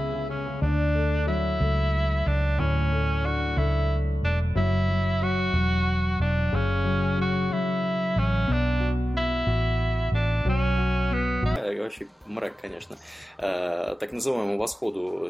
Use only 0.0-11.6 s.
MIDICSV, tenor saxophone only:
0, 0, Header, 1, 2, 480
1, 0, Start_track
1, 0, Tempo, 655738
1, 455, Time_signature, 6, 3, 24, 8
1, 8461, End_track
2, 0, Start_track
2, 0, Title_t, "Tenor saxophone"
2, 0, Program_c, 0, 66
2, 0, Note_on_c, 0, 64, 75
2, 189, Note_off_c, 0, 64, 0
2, 218, Note_on_c, 0, 61, 66
2, 440, Note_off_c, 0, 61, 0
2, 456, Note_on_c, 0, 62, 88
2, 907, Note_off_c, 0, 62, 0
2, 937, Note_on_c, 0, 64, 96
2, 1663, Note_on_c, 0, 62, 89
2, 1674, Note_off_c, 0, 64, 0
2, 1899, Note_on_c, 0, 61, 90
2, 1910, Note_off_c, 0, 62, 0
2, 2384, Note_on_c, 0, 66, 88
2, 2395, Note_off_c, 0, 61, 0
2, 2617, Note_on_c, 0, 64, 91
2, 2628, Note_off_c, 0, 66, 0
2, 2900, Note_off_c, 0, 64, 0
2, 3108, Note_on_c, 0, 62, 81
2, 3214, Note_off_c, 0, 62, 0
2, 3345, Note_on_c, 0, 64, 99
2, 3827, Note_on_c, 0, 66, 104
2, 3838, Note_off_c, 0, 64, 0
2, 4542, Note_off_c, 0, 66, 0
2, 4549, Note_on_c, 0, 62, 92
2, 4798, Note_on_c, 0, 61, 96
2, 4809, Note_off_c, 0, 62, 0
2, 5267, Note_off_c, 0, 61, 0
2, 5280, Note_on_c, 0, 66, 93
2, 5509, Note_on_c, 0, 64, 95
2, 5520, Note_off_c, 0, 66, 0
2, 5994, Note_on_c, 0, 61, 85
2, 6005, Note_off_c, 0, 64, 0
2, 6242, Note_on_c, 0, 62, 97
2, 6253, Note_off_c, 0, 61, 0
2, 6510, Note_off_c, 0, 62, 0
2, 6712, Note_on_c, 0, 64, 99
2, 7392, Note_off_c, 0, 64, 0
2, 7428, Note_on_c, 0, 62, 85
2, 7644, Note_off_c, 0, 62, 0
2, 7680, Note_on_c, 0, 61, 96
2, 8149, Note_on_c, 0, 59, 91
2, 8160, Note_off_c, 0, 61, 0
2, 8379, Note_off_c, 0, 59, 0
2, 8387, Note_on_c, 0, 64, 99
2, 8461, Note_off_c, 0, 64, 0
2, 8461, End_track
0, 0, End_of_file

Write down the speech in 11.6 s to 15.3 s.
вообще мрак, конечно. Э, так называемому восходу